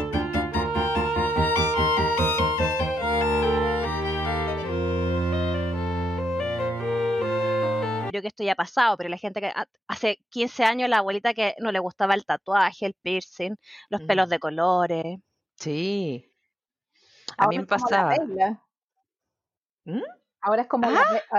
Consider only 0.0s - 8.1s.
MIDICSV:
0, 0, Header, 1, 5, 480
1, 0, Start_track
1, 0, Key_signature, -2, "major"
1, 0, Tempo, 409556
1, 1602, Time_signature, 4, 2, 24, 8
1, 3521, Tempo, 422238
1, 7361, Tempo, 411241
1, 9372, End_track
2, 0, Start_track
2, 0, Title_t, "Violin"
2, 0, Program_c, 0, 40
2, 148, Note_on_c, 0, 79, 84
2, 242, Note_off_c, 0, 79, 0
2, 393, Note_on_c, 0, 77, 89
2, 487, Note_off_c, 0, 77, 0
2, 627, Note_on_c, 0, 82, 103
2, 721, Note_off_c, 0, 82, 0
2, 875, Note_on_c, 0, 79, 94
2, 1119, Note_on_c, 0, 81, 82
2, 1136, Note_off_c, 0, 79, 0
2, 1342, Note_off_c, 0, 81, 0
2, 1349, Note_on_c, 0, 82, 93
2, 1579, Note_off_c, 0, 82, 0
2, 1586, Note_on_c, 0, 82, 112
2, 1825, Note_on_c, 0, 86, 101
2, 1843, Note_off_c, 0, 82, 0
2, 2059, Note_off_c, 0, 86, 0
2, 2066, Note_on_c, 0, 84, 98
2, 2309, Note_on_c, 0, 82, 98
2, 2327, Note_off_c, 0, 84, 0
2, 2551, Note_on_c, 0, 87, 113
2, 2568, Note_off_c, 0, 82, 0
2, 2793, Note_on_c, 0, 84, 97
2, 2811, Note_off_c, 0, 87, 0
2, 3026, Note_on_c, 0, 81, 106
2, 3044, Note_off_c, 0, 84, 0
2, 3279, Note_on_c, 0, 79, 87
2, 3297, Note_off_c, 0, 81, 0
2, 3505, Note_off_c, 0, 79, 0
2, 3512, Note_on_c, 0, 77, 96
2, 3755, Note_on_c, 0, 81, 95
2, 3772, Note_off_c, 0, 77, 0
2, 3997, Note_on_c, 0, 79, 81
2, 4014, Note_off_c, 0, 81, 0
2, 4221, Note_off_c, 0, 79, 0
2, 4227, Note_on_c, 0, 77, 80
2, 4468, Note_on_c, 0, 82, 95
2, 4485, Note_off_c, 0, 77, 0
2, 4696, Note_off_c, 0, 82, 0
2, 4703, Note_on_c, 0, 79, 78
2, 4941, Note_on_c, 0, 77, 79
2, 4958, Note_off_c, 0, 79, 0
2, 5185, Note_off_c, 0, 77, 0
2, 5191, Note_on_c, 0, 75, 67
2, 5239, Note_off_c, 0, 75, 0
2, 5310, Note_on_c, 0, 74, 64
2, 5409, Note_off_c, 0, 74, 0
2, 5416, Note_on_c, 0, 72, 73
2, 7080, Note_off_c, 0, 72, 0
2, 7364, Note_on_c, 0, 77, 48
2, 7854, Note_on_c, 0, 79, 44
2, 7872, Note_off_c, 0, 77, 0
2, 8322, Note_off_c, 0, 79, 0
2, 8329, Note_on_c, 0, 81, 52
2, 8795, Note_off_c, 0, 81, 0
2, 8804, Note_on_c, 0, 77, 48
2, 9372, Note_off_c, 0, 77, 0
2, 9372, End_track
3, 0, Start_track
3, 0, Title_t, "Violin"
3, 0, Program_c, 1, 40
3, 161, Note_on_c, 1, 62, 63
3, 254, Note_off_c, 1, 62, 0
3, 404, Note_on_c, 1, 62, 58
3, 497, Note_off_c, 1, 62, 0
3, 635, Note_on_c, 1, 65, 63
3, 729, Note_off_c, 1, 65, 0
3, 873, Note_on_c, 1, 65, 54
3, 967, Note_off_c, 1, 65, 0
3, 1112, Note_on_c, 1, 65, 63
3, 1206, Note_off_c, 1, 65, 0
3, 1351, Note_on_c, 1, 65, 65
3, 1444, Note_off_c, 1, 65, 0
3, 1588, Note_on_c, 1, 67, 62
3, 1682, Note_off_c, 1, 67, 0
3, 1828, Note_on_c, 1, 67, 58
3, 1921, Note_off_c, 1, 67, 0
3, 2071, Note_on_c, 1, 67, 59
3, 2165, Note_off_c, 1, 67, 0
3, 2305, Note_on_c, 1, 67, 64
3, 2399, Note_off_c, 1, 67, 0
3, 2553, Note_on_c, 1, 72, 65
3, 2646, Note_off_c, 1, 72, 0
3, 2786, Note_on_c, 1, 72, 61
3, 2880, Note_off_c, 1, 72, 0
3, 3033, Note_on_c, 1, 72, 60
3, 3126, Note_off_c, 1, 72, 0
3, 3273, Note_on_c, 1, 72, 61
3, 3367, Note_off_c, 1, 72, 0
3, 3516, Note_on_c, 1, 70, 69
3, 4470, Note_on_c, 1, 67, 63
3, 4487, Note_off_c, 1, 70, 0
3, 4942, Note_on_c, 1, 69, 55
3, 4959, Note_off_c, 1, 67, 0
3, 5431, Note_on_c, 1, 70, 51
3, 5448, Note_off_c, 1, 69, 0
3, 5866, Note_off_c, 1, 70, 0
3, 5922, Note_on_c, 1, 72, 62
3, 6159, Note_on_c, 1, 75, 59
3, 6176, Note_off_c, 1, 72, 0
3, 6401, Note_on_c, 1, 74, 54
3, 6418, Note_off_c, 1, 75, 0
3, 6638, Note_off_c, 1, 74, 0
3, 6645, Note_on_c, 1, 69, 58
3, 7127, Note_on_c, 1, 72, 58
3, 7144, Note_off_c, 1, 69, 0
3, 7377, Note_on_c, 1, 74, 65
3, 7394, Note_off_c, 1, 72, 0
3, 7600, Note_off_c, 1, 74, 0
3, 7607, Note_on_c, 1, 72, 56
3, 7701, Note_off_c, 1, 72, 0
3, 7849, Note_on_c, 1, 70, 62
3, 8327, Note_on_c, 1, 72, 66
3, 8345, Note_off_c, 1, 70, 0
3, 9039, Note_on_c, 1, 69, 61
3, 9056, Note_off_c, 1, 72, 0
3, 9278, Note_off_c, 1, 69, 0
3, 9285, Note_on_c, 1, 67, 66
3, 9372, Note_off_c, 1, 67, 0
3, 9372, End_track
4, 0, Start_track
4, 0, Title_t, "Viola"
4, 0, Program_c, 2, 41
4, 0, Note_on_c, 2, 69, 70
4, 147, Note_off_c, 2, 69, 0
4, 154, Note_on_c, 2, 65, 67
4, 626, Note_off_c, 2, 65, 0
4, 633, Note_on_c, 2, 70, 89
4, 2986, Note_off_c, 2, 70, 0
4, 3037, Note_on_c, 2, 72, 73
4, 3523, Note_on_c, 2, 70, 69
4, 3540, Note_off_c, 2, 72, 0
4, 3992, Note_off_c, 2, 70, 0
4, 3998, Note_on_c, 2, 69, 70
4, 4461, Note_off_c, 2, 69, 0
4, 4472, Note_on_c, 2, 67, 72
4, 5431, Note_on_c, 2, 65, 54
4, 5448, Note_off_c, 2, 67, 0
4, 7121, Note_off_c, 2, 65, 0
4, 7354, Note_on_c, 2, 65, 39
4, 7841, Note_on_c, 2, 67, 44
4, 7859, Note_off_c, 2, 65, 0
4, 8323, Note_on_c, 2, 65, 50
4, 8340, Note_off_c, 2, 67, 0
4, 8553, Note_off_c, 2, 65, 0
4, 8560, Note_on_c, 2, 65, 46
4, 8801, Note_on_c, 2, 63, 42
4, 8818, Note_off_c, 2, 65, 0
4, 9275, Note_on_c, 2, 62, 47
4, 9293, Note_off_c, 2, 63, 0
4, 9372, Note_off_c, 2, 62, 0
4, 9372, End_track
5, 0, Start_track
5, 0, Title_t, "Cello"
5, 0, Program_c, 3, 42
5, 164, Note_on_c, 3, 38, 69
5, 258, Note_off_c, 3, 38, 0
5, 407, Note_on_c, 3, 38, 68
5, 500, Note_off_c, 3, 38, 0
5, 648, Note_on_c, 3, 38, 69
5, 742, Note_off_c, 3, 38, 0
5, 891, Note_on_c, 3, 38, 70
5, 984, Note_off_c, 3, 38, 0
5, 1125, Note_on_c, 3, 38, 70
5, 1219, Note_off_c, 3, 38, 0
5, 1367, Note_on_c, 3, 38, 65
5, 1461, Note_off_c, 3, 38, 0
5, 1603, Note_on_c, 3, 39, 79
5, 1696, Note_off_c, 3, 39, 0
5, 1844, Note_on_c, 3, 39, 65
5, 1938, Note_off_c, 3, 39, 0
5, 2083, Note_on_c, 3, 39, 73
5, 2177, Note_off_c, 3, 39, 0
5, 2321, Note_on_c, 3, 39, 65
5, 2415, Note_off_c, 3, 39, 0
5, 2566, Note_on_c, 3, 39, 75
5, 2659, Note_off_c, 3, 39, 0
5, 2802, Note_on_c, 3, 39, 69
5, 2896, Note_off_c, 3, 39, 0
5, 3038, Note_on_c, 3, 39, 70
5, 3132, Note_off_c, 3, 39, 0
5, 3280, Note_on_c, 3, 39, 62
5, 3374, Note_off_c, 3, 39, 0
5, 3527, Note_on_c, 3, 38, 74
5, 4472, Note_on_c, 3, 39, 66
5, 4489, Note_off_c, 3, 38, 0
5, 5422, Note_off_c, 3, 39, 0
5, 5429, Note_on_c, 3, 41, 62
5, 7096, Note_off_c, 3, 41, 0
5, 7362, Note_on_c, 3, 46, 46
5, 8281, Note_off_c, 3, 46, 0
5, 8333, Note_on_c, 3, 45, 49
5, 9282, Note_on_c, 3, 46, 52
5, 9300, Note_off_c, 3, 45, 0
5, 9372, Note_off_c, 3, 46, 0
5, 9372, End_track
0, 0, End_of_file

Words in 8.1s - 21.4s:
creo que esto ya ha pasado, pero la gente que hace 15 años, la abuelita que no le gustaba el tatuaje, el piercing, los pelos de colores. Sí. A mí me pasaba. ¿Mm? Ahora es como la, ah.